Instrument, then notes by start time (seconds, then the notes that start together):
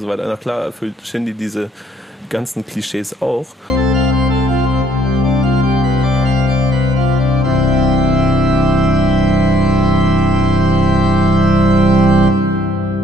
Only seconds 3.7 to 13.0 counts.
pipe organ
Already playing: C2 C3
3.76 A4
3.94 F5
4.12 C5
4.30 A4
4.48 F4
4.65 C4
4.85 C2 C3
5.04 G3
5.24 D4
5.42 F4
5.63 G4
5.84 B4
6.03 D5
6.25 F5
6.49 D5
6.72 B4
6.96 F4
7.20 D4
7.44 C1 C2 G2 E3 G3 C4 E4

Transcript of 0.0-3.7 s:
so weiter. Na klar erfüllt Shindy diese ganzen Klischees auch,